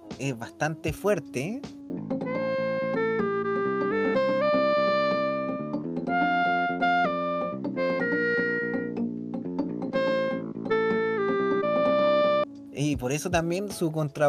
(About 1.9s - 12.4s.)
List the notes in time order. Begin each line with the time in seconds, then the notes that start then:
Already playing: D4
1.97 G#1
2.10 C4
2.21 A1 C4
2.26 C5
2.35 D4
2.58 A1
2.82 A1
2.94 C4 A4
3.19 A3 G4
3.44 G4
3.55 C4
3.65 C2
3.81 D4
3.90 G2 A4
4.05 C4
4.14 C2 C4 C5
4.29 D4
4.41 D5
4.53 C2 C4
4.77 C2
4.87 C4
5.11 muted steel-string acoustic guitar stroke
5.48 C4
5.59 D2
5.73 D4
5.84 E2
5.96 C4
6.07 F2 C4 F5
6.21 D4
6.45 F2 C4
6.69 F2
6.80 C4 F5
7.04 D5, muted steel-string acoustic guitar stroke
7.41 C4
7.52 C2
7.64 D4
7.76 F2 C5
7.90 C4
7.99 A#1 C4 A#4
8.12 D4
8.37 A#1 C4
8.62 A#1
8.74 C4
8.97 A#3
9.34 C4
9.45 F2
9.58 D4
9.69 A#1
9.82 C4
9.93 A1 C4 C5
10.07 D4
10.31 A1 C4
10.55 A1
10.65 C4
10.70 A4
10.90 A3
11.18 G4
11.28 C4
11.40 C2
11.51 D4
11.63 A1 D5
11.76 C4
11.85 C2 C4
11.99 D4
12.24 C2 C4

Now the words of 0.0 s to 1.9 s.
es bastante fuerte